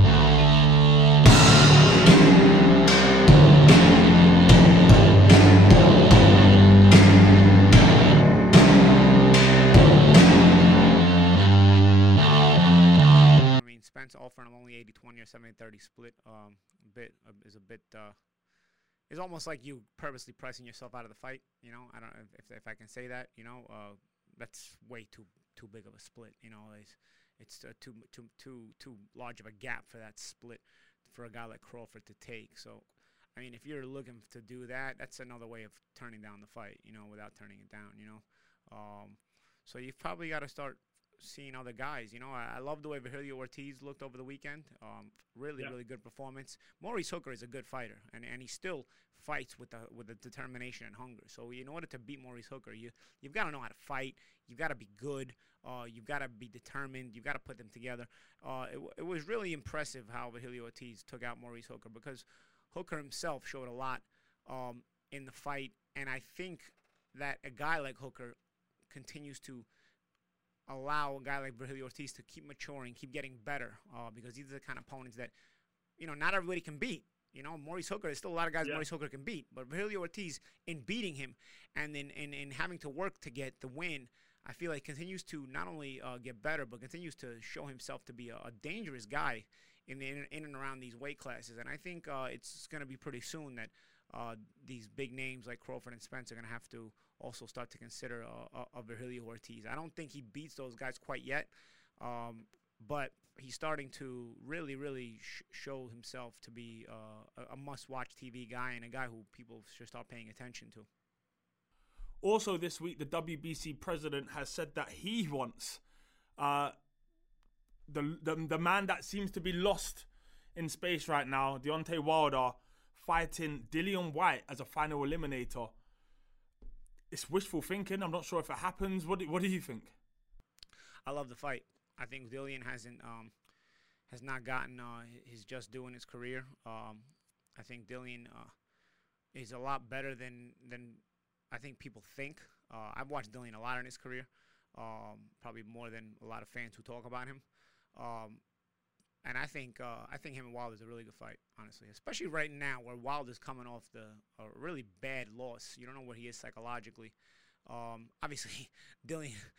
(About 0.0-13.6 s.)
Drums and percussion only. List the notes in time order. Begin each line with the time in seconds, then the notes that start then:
1.26 kick, crash
1.87 snare
2.06 snare, ride bell
2.88 ride bell
3.28 kick
3.68 snare, ride bell
4.49 kick, ride bell
4.89 kick
5.29 snare, ride bell
5.71 kick
6.11 kick, ride bell
6.91 snare, ride bell
7.73 kick, ride bell
8.53 snare, ride bell
9.34 ride bell
9.74 kick
10.14 snare, ride bell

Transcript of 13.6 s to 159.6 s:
I mean, Spence offered him only 80-20 or 70-30 split. Um, a bit uh, is a bit. Uh, it's almost like you purposely pricing yourself out of the fight. You know, I don't if if I can say that. You know, uh, that's way too too big of a split. You know, it's it's uh, too too too too large of a gap for that split for a guy like Crawford to take. So I mean, if you're looking to do that, that's another way of turning down the fight, you know, without turning it down, you know. Um, so you've probably got to start seeing other guys. You know, I, I love the way Vergilio Ortiz looked over the weekend. Um, really, yeah. really good performance. Maurice Hooker is a good fighter, and, and he still fights with the with the determination and hunger. So in order to beat Maurice Hooker, you you've got to know how to fight. You've got to be good. Uh, you've got to be determined. You've got to put them together. Uh, it, it was really impressive how Vergilio Ortiz took out Maurice Hooker because Hooker himself showed a lot um, in the fight, and I think that a guy like Hooker continues to allow a guy like Vergilio Ortiz to keep maturing, keep getting better, uh, because these are the kind of opponents that, you know, not everybody can beat. You know, Maurice Hooker, there's still a lot of guys yeah. Maurice Hooker can beat, but Vergilio Ortiz, in beating him and then in, in, in having to work to get the win, I feel like continues to not only uh, get better, but continues to show himself to be a, a dangerous guy in, the, in and around these weight classes. And I think uh, it's going to be pretty soon that uh, these big names like Crawford and Spence are going to have to also start to consider uh, a Virgilio Ortiz. I don't think he beats those guys quite yet, um, but he's starting to really, really sh- show himself to be uh, a must-watch TV guy and a guy who people should start paying attention to. Also, this week, the WBC president has said that he wants uh, the, the the man that seems to be lost in space right now, Deontay Wilder, fighting Dillian Whyte as a final eliminator. It's wishful thinking. I'm not sure if it happens. What do, what do you think? I love the fight. I think Dillian hasn't um, has not gotten uh, his just due in his career. Um, I think Dillian uh, is a lot better than than I think people think. Uh, I've watched Dillian a lot in his career, um, probably more than a lot of fans who talk about him. Um, and I think uh, I think him and Wilder is a really good fight, honestly, especially right now where Wilder's coming off the a really bad loss. You don't know where he is psychologically. Um, obviously, Dillian,